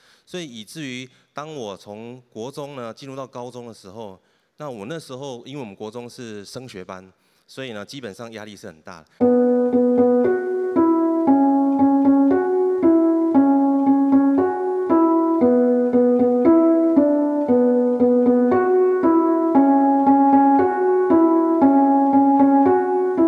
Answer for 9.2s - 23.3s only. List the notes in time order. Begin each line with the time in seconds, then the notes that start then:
9.21 B3
9.73 B3
9.98 B3
10.24 F#4
10.76 E4
11.27 C#4
11.79 C#4
12.05 C#4
12.30 F#4
12.82 E4
13.34 C#4
13.86 C#4
14.12 C#4
14.38 F#4
14.89 E4
15.41 B3
15.93 B3
16.19 B3
16.45 E4
16.96 D4
17.48 B3
18.00 B3
18.26 B3
18.51 F#4
19.03 E4
19.55 C#4
20.06 C#4
20.33 C#4
20.59 F#4
21.10 E4
21.61 C#4
22.13 C#4
22.39 C#4
22.66 F#4
23.17 E4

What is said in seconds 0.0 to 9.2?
所以以至于当我从国中呢进入到高中的时候。那我那时候，因为我们国中是升学班，所以呢，基本上压力是很大的。